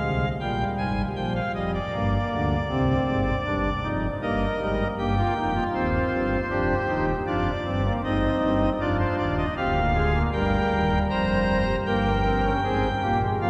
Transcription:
Already playing: G#3 F5
0.01 C2 C3
0.40 A#1 A#2 G3 G5
0.78 G#1 G#2 G#5
1.16 A#1 A#2 F3 G5
1.35 F5
1.55 F1 F2 G3 D#5
1.74 D5
1.93 G1 G2 A#3
2.31 D2 D3
2.70 C2 C3 C4
3.08 G#1 G#2
3.45 G1 G2 D4
3.84 F1 F2 D#4
4.22 G1 G2 A#3 A#4 D#5
4.60 G#1 G#2 G3
4.98 G1 G2 A#3 G4 G5
5.18 F4
5.36 F1 F2 D#4
5.55 F4
5.74 D#1 D#2 C4 C5
6.12 G1 G2
6.50 F1 F2 D4 G4
6.88 D#1 D#2 D#4
7.27 F1 F2 D4 F4 D5
7.66 G1 G2 C4
7.85 A#3
8.04 G#1 G#2 C4 D#4 D#5
8.42 G1 G2
8.80 F1 F2 D4 F4 D5
8.99 C5
9.18 D#1 D#2 D5
9.38 D#5
9.57 D1 D2 C4 G4 F5
9.76 A#3
9.95 G#3 G#4
10.14 A#3
10.33 G1 G2 G3 A#4 G5
10.71 D#1 D#2
11.10 F1 F2 C5 A#5
11.86 G1 G2 A#3 A#4 G5
12.25 C4
12.44 C#4
12.64 G#1 G#2 C4 G#4
13.02 A#1 A#2 A#3 G4
13.22 G#3
13.41 F2 F3 A#3 F4 F5

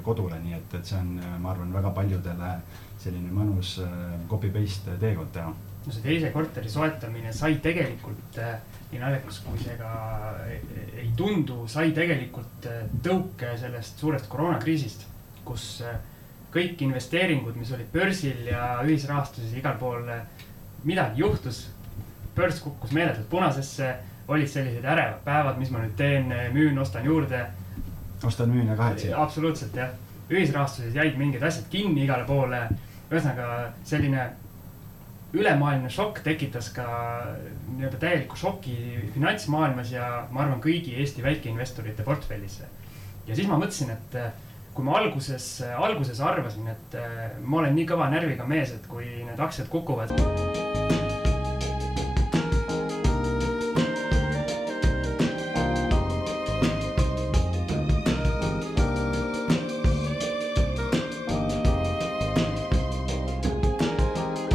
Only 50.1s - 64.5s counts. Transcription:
Already playing: A#3 D#4 C5
50.17 F1 G#3 C4 D#4 G#4 D#5 G#5, kick, closed hi-hat
50.37 closed hi-hat
50.54 muted fingered electric bass stroke, closed hi-hat, muted conga
50.74 G#1, closed hi-hat
50.90 snare, clap, high conga
51.09 closed hi-hat
51.24 C2, kick, closed hi-hat, low conga
51.45 closed hi-hat
51.61 closed hi-hat, muted conga
51.80 closed hi-hat
51.96 closed hi-hat, muted conga, low conga
52.17 kick, closed hi-hat
52.33 A#4, snare, clap, high conga
52.52 kick, closed hi-hat
52.68 G#3 C4 D#4 A#4, closed hi-hat, high conga
52.89 G#4, closed hi-hat
53.03 C2 A#3 D4 D#4 G4 A#4 A#5, kick, closed hi-hat, muted conga
53.07 A#4
53.24 closed hi-hat
53.40 closed hi-hat, muted conga
53.61 muted fingered electric bass stroke, closed hi-hat
53.75 D#4 C5, snare, clap, high conga
53.96 D4 A#4, closed hi-hat
54.11 D2 A#3 G4, kick, closed hi-hat, low conga
54.32 D5, closed hi-hat
54.48 F4, closed hi-hat, muted conga
54.67 G3 D#4 C5, closed hi-hat
54.82 C2, kick, closed hi-hat, muted conga
55.04 A#4, closed hi-hat
55.19 G4 C5 G5, snare, clap, high conga
55.38 closed hi-hat
55.54 C2 A#3 D4 D#4 F4, closed hi-hat, high conga
55.76 closed hi-hat
55.89 F1 G#3 C4 D#4 G4 C5 D#5 C6, kick, closed hi-hat
56.10 closed hi-hat
56.26 muted fingered electric bass stroke, closed hi-hat, muted conga
56.46 G#1, closed hi-hat
56.62 snare, clap, high conga
56.81 closed hi-hat
56.98 C2 D#4 C5, kick, closed hi-hat, low conga
57.17 closed hi-hat
57.34 F2 C4 G#4 D#5 D#6, kick, closed hi-hat, muted conga
57.53 G#3 F4, closed hi-hat
57.68 D2, closed hi-hat, muted conga, low conga
57.89 kick, closed hi-hat
58.06 C2 A#4, snare, clap, high conga
58.25 kick, closed hi-hat
58.39 G1 G#3 C4 D#4 G4, closed hi-hat, high conga
58.61 G#4, closed hi-hat
58.76 C2 A#3 D4 D#4 G4 C5 D5 D6, kick, closed hi-hat
58.80 A#4
58.96 closed hi-hat
59.13 closed hi-hat, muted conga
59.34 muted fingered electric bass stroke, closed hi-hat
59.48 snare, clap, high conga
59.53 C5
59.69 closed hi-hat
59.84 D2, kick, open hi-hat, low conga
60.04 D5, closed hi-hat
60.20 closed hi-hat, muted conga
60.40 closed hi-hat
60.56 C2, kick, closed hi-hat, muted conga
60.76 A#4, closed hi-hat
60.92 C5, snare, clap, high conga
61.12 closed hi-hat
61.27 G1 A#3 D4 D#4 G4 D#5, closed hi-hat, high conga
61.49 snare, closed hi-hat
61.64 F1 G#3 C4 D#4 G4 C5 F5 C6, kick, closed hi-hat
61.85 closed hi-hat
62.01 muted fingered electric bass stroke, closed hi-hat, muted conga
62.21 G#1, closed hi-hat
62.36 snare, clap, high conga
62.56 closed hi-hat
62.72 C2, kick, closed hi-hat, low conga
62.92 closed hi-hat
63.08 G3 D#4, closed hi-hat, muted conga
63.27 G#3 F4, closed hi-hat
63.43 G#4 G#5, closed hi-hat, muted conga, low conga
63.63 C4 G#4, kick, closed hi-hat
63.80 D4 A#4, snare, clap, high conga
63.99 D#4 C5, kick, closed hi-hat
64.15 G#3 C4 D#4 G4, closed hi-hat, high conga
64.36 G#4, closed hi-hat
64.48 A#3 D4 G4 C5, kick, closed hi-hat, muted conga

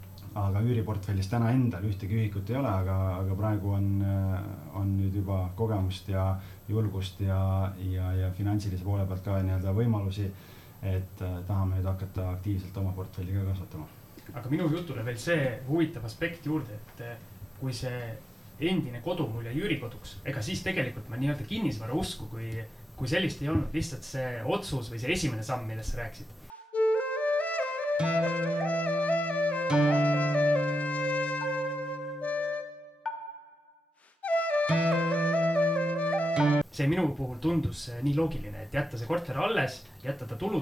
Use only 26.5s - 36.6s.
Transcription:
26.73 A4
26.95 C5
27.00 C5
27.17 D5
27.40 E5
27.59 C5
27.79 D5
27.83 D5
27.99 E3 E5, high woodblock
28.06 E5
28.22 C5
28.26 C5
28.46 D5
28.60 G5
28.65 E5
28.86 D5
29.08 E5
29.24 E5
29.30 D5
29.51 C5
29.70 D3 D5, high woodblock
29.87 G5
29.92 E5
30.13 C5
30.34 D5
30.55 C5
31.41 high woodblock
32.21 D5
33.06 high woodblock
34.23 G5
34.28 E5
34.50 D5
34.69 E3 E5, high woodblock
34.91 C5
35.11 D5
35.33 E5
35.54 D5
35.75 C5
35.96 D5
36.12 G5
36.18 E5
36.36 D3 D5, high woodblock
36.41 D5

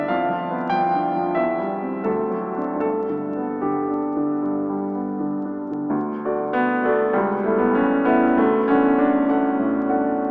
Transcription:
Already playing: G2 D3 B3 D4 D5 E5
0.08 F2 F5
0.29 F3
0.50 B3
0.70 F3 G5
0.94 D4
1.16 F3
1.35 E2 E5
1.59 G3
1.82 C4
2.04 D2 A4
2.30 F#3
2.56 C4 D4
2.76 G2
2.80 A4
3.10 D3
3.36 B3
3.61 D3 G4
3.88 D4
4.16 D3
4.42 G2
4.70 G3
4.95 B3
5.20 D3
5.45 D4
5.71 D3
5.90 D2
6.25 F#4 A4 D5
6.53 B3
6.83 A3 F#4 A4 D5
7.13 C#2 G3
7.44 A3 E4 A4 E5
7.58 B3
7.75 C#4
8.05 B3 E4 A4 E5
8.37 D2 A3
8.68 C#4 D4 A4 F#5
8.98 D4
9.28 D4 A4 F#5
9.59 A2
9.89 D4 A4 F#5

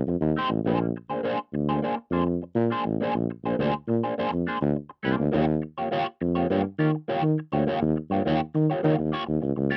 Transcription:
0.06 F2, muted clean electric guitar stroke
0.20 D#2, muted clean electric guitar stroke
0.36 A3 D#4 G4 C5
0.49 A1
0.64 A#1 A#3 D4 G#4 C5
0.81 muted clean electric guitar stroke
0.96 muted clean electric guitar stroke
1.09 D2 A#3 D4 G#4 C5
1.23 A#3 D4 G#4 C5
1.53 D2, muted clean electric guitar stroke
1.69 A#3 D4 G#4 C5
1.82 A#3 D4 G#4 C5
1.97 muted clean electric guitar stroke
2.10 F2 A#3 D4 G#4 C5
2.28 muted clean electric guitar stroke
2.42 muted clean electric guitar stroke
2.55 A#2, muted clean electric guitar stroke
2.70 A#3 D4 G#4 C5
2.85 A1
3.01 A#3 D4 G#4 C5
3.14 A#1, muted clean electric guitar stroke
3.30 muted clean electric guitar stroke
3.43 A#1 A#3 D4 G#4 C5
3.58 D2 A#3 D4 G#4 C5
3.88 A#2, muted clean electric guitar stroke
4.03 A#3 D4 G#4 C5
4.17 F2 A#3 D4 G#4 C5
4.32 F2
4.47 A#3 D4 G#4 C5
4.61 D2, muted clean electric guitar stroke
4.76 muted clean electric guitar stroke
4.90 muted clean electric guitar stroke
5.03 C2 A#3 D4 G#4 C5
5.18 D2, muted clean electric guitar stroke
5.32 D#2 A#3 F4 G4 C#5
5.47 muted clean electric guitar stroke
5.62 muted clean electric guitar stroke
5.78 F2 A#3 F4 G4 C#5
5.91 A#3 F4 G4 C#5
6.21 F2, muted clean electric guitar stroke
6.35 A#3 F4 G4 C#5
6.50 G2 A#3 F4 G4 C#5
6.64 muted clean electric guitar stroke
6.79 D#3 A#3 F4 G4 C#5
6.95 muted clean electric guitar stroke
7.08 A#3 F4 G4 C#5
7.22 D#3
7.38 muted clean electric guitar stroke
7.52 D2 A#3 F4 G4 C#5
7.67 A#3 F4 G4 C#5
7.82 D#2, muted clean electric guitar stroke
7.96 muted clean electric guitar stroke
8.10 G2 A#3 F4 G4 C#5
8.25 D#2 A#3 F4 G4 C#5
8.54 D#3, muted clean electric guitar stroke
8.70 A#3 F4 G4 C#5
8.83 D#3 A#3 F4 G4 C#5
8.98 D#2, muted clean electric guitar stroke
9.12 A#3 F4 G4 C#5
9.26 D#2, muted clean electric guitar stroke
9.41 C#2, muted clean electric guitar stroke
9.56 C#2, muted clean electric guitar stroke
9.70 A#3 F4 G4 C#5

